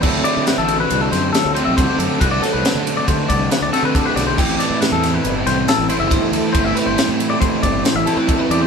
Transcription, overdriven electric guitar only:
X:1
M:5/4
L:1/8
Q:1/4=138
K:Dmix
V:1 name="Overdriven electric guitar"
[D,A,CF]6- [D,A,CF] [D,A,CF]3 | [D,A,CF]6- [D,A,CF] [D,A,CF]3 | [A,,E,A,CE]6- [A,,E,A,CE] [A,,E,A,CE]3 | [A,,E,A,CE]6- [A,,E,A,CE] [A,,E,A,CE]3 |]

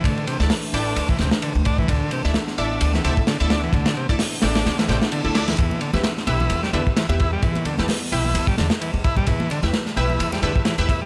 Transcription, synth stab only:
X:1
M:4/4
L:1/16
Q:"Swing 16ths" 1/4=130
K:Em
V:1 name="Synth stab"
z3 [EAda] z2 [EAdg]2 z8 | z3 [EAde] z2 [EAde]4 [EAde]2 z [EAde] z2 | z3 [EAda] z2 [EAdg]2 z2 [EAdg]2 z [EAde] [EAde] z | z3 [EGBe] z2 [EGBe]4 [EGBe]2 z [EGBe] z2 |
z3 [EGBa] z2 [EGBg]2 z8 | z3 [EGBe] z2 [EGBe]4 [EGBe]2 z [EGBe] z2 |]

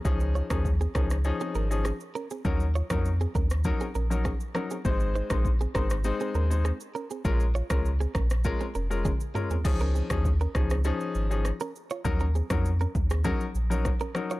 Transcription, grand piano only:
X:1
M:4/4
L:1/16
Q:1/4=100
K:Db
V:1 name="Grand piano"
[F,DEA]3 [F,DEA] z2 [F,DEA] z [F,DEA]3 [F,DEA] z4 | [G,DEB] z2 [G,DEB] z4 [G,DEB] z2 [G,DEB] z2 [G,DEB] z | [A,CEc]3 [A,CEc] z2 [A,CEc] z [A,CEc]3 [A,CEc] z4 | [A,DFB] z2 [A,DFB] z4 [A,DFB] z2 [A,DFB] z2 [A,DFB] z |
[F,DEA]3 [F,DEA] z2 [F,DEA] z [F,DEA]3 [F,DEA] z4 | [G,DEB] z2 [G,DEB] z4 [G,DEB] z2 [G,DEB] z2 [G,DEB] z |]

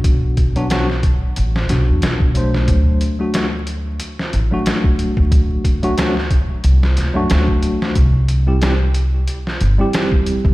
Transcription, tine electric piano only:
X:1
M:4/4
L:1/16
Q:"Swing 16ths" 1/4=91
K:Dphr
V:1 name="Tine electric piano"
[^F,=B,D^F]3 [F,B,DF] [F,B,DF] z4 z [F,B,DF]4 [F,A,Dc]2- | [^F,A,Dc]3 [F,A,D^F] [F,A,DF] z6 [F,A,DF]4- [F,A,DF]- | [^F,A,D^F]3 [F,A,DF] [F,A,DF] z6 [F,A,DF]4- [F,A,DF] | z3 [G,C=EG] [G,CEG] z6 [G,CEG]4- [G,CEG] |]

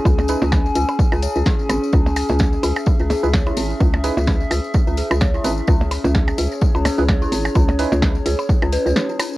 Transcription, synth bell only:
X:1
M:4/4
L:1/16
Q:"Swing 16ths" 1/4=128
K:C#m
V:1 name="Synth bell"
C z2 C z2 G z2 C c z E z G z | C z2 C z2 G z2 C G z c E C z | C z2 C z2 G z2 C G z c E C z | C z2 C z2 G z2 C G z c E C z |
C z2 C z2 G z2 C B B D C C z |]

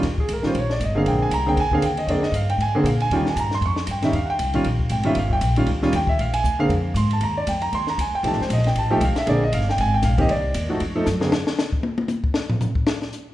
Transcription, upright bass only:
X:1
M:4/4
L:1/8
Q:"Swing" 1/4=234
K:Bbmix
V:1 name="Upright bass" clef=bass
E,,2 _D,, z B,,,2 G,,,2 | B,,,2 C,,2 D,, z E,,2 | F,, z G,,2 A,,2 B,,2 | E,,2 G,,2 F,,2 G,,2 |
E,,2 C,,2 B,,,2 A,,,2 | G,,,2 B,,,2 _D,,2 E,,2 | B,,,2 D,,2 F,,2 A,,2 | E,,2 F,,2 E,,2 D,, z |
(3C,, =A,,, F,,, B,,,2 A,,,2 C,, z | B,,,2 G,,,2 A,,,2 B,,,2 | C,,2 E,,2 F,,2 _G,,2 | z8 |
z8 |]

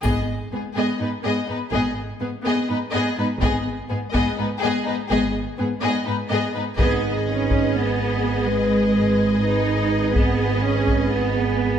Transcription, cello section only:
X:1
M:7/8
L:1/8
Q:1/4=125
K:G#m
V:1 name="Cello section" clef=bass
G,, z G,, G,, G,, G,, G,, | G,, z G,, G,, G,, G,, G,, | G,, z G,, G,, G,, G,, G,, | G,, z G,, G,, G,, G,, G,, |
B,2 C2 B,3 | G,4 D3 | B,2 C2 B,3 |]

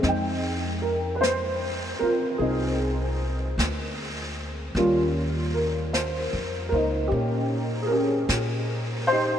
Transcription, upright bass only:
X:1
M:4/4
L:1/8
Q:"Swing" 1/4=51
K:Fm
V:1 name="Upright bass" clef=bass
F,,3 z C,,2 =D,,2 | E,,2- (3E,, F,, D,, B,,2 B,,2 |]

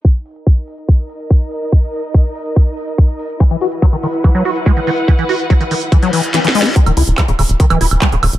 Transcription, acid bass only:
X:1
M:4/4
L:1/16
Q:1/4=143
K:none
V:1 name="Acid bass" clef=bass
z16 | z16 | E, E, _G z _G, _E, E, z =E, G, G z _A, _E, E, z | E, E, _G z _G, _E, E, z =E, G, E, z E, E, _A, E |
_E, E, _F z _F, _D, D, z E, F, F z G, D, D, z |]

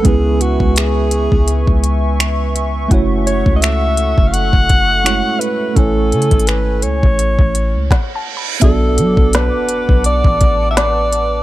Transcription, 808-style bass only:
X:1
M:4/4
L:1/16
Q:"Swing 16ths" 1/4=84
K:Bdor
V:1 name="808-style bass" clef=bass
C,,3 C,,4 C,,2 C,,6- C,, | F,,,3 C,,4 F,,,2 F,,,4 z3 | A,,,2 C, G,,,3 C,, A,,,2 A,,,2 C,, z4 | B,,,2 F, B,,,2 z2 B,,,2 A,,,6- A,,, |]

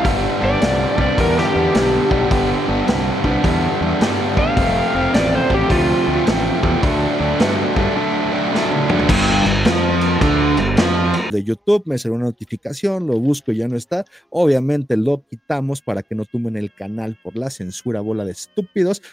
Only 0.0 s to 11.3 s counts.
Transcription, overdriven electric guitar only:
X:1
M:4/4
L:1/8
Q:"Swing" 1/4=106
K:Gmix
V:1 name="Overdriven electric guitar" clef=bass
[G,,D,G,B,D] [G,,D,G,B,D] [G,,D,G,B,D] [G,,D,G,B,D] [G,,D,G,B,D] [G,,D,G,B,D] [G,,D,G,B,D] [G,,D,G,B,D] | [G,,D,G,B,D] [G,,D,G,B,D] [G,,D,G,B,D] [G,,D,G,B,D] [G,,D,G,B,D] [G,,D,G,B,D] [G,,D,G,B,D] [G,,D,G,B,D] | [F,,C,F,A,C] [F,,C,F,A,C] [F,,C,F,A,C] [F,,C,F,A,C] [F,,C,F,A,C] [F,,C,F,A,C] [F,,C,F,A,C] [F,,C,F,A,C] | [D,^F,A,D] [D,F,A,D] [D,F,A,D] [D,F,A,D] [D,F,A,D] [D,F,A,D] [D,F,A,D] [D,F,A,D] |
G,, G,, F,2 D, G,, F, z |]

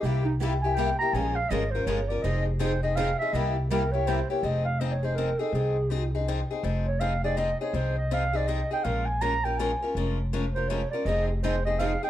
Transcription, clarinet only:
X:1
M:3/4
L:1/8
Q:"Swing" 1/4=163
K:Fm
V:1 name="Clarinet"
G E z a g b | a f e c d =d | e G c e f =e | e G B d c d |
e f (3e d c B =A | A4 z2 | z d f =d e _d | c e f =d e g |
f a b g a2 | z3 c d =d | e G c e f g |]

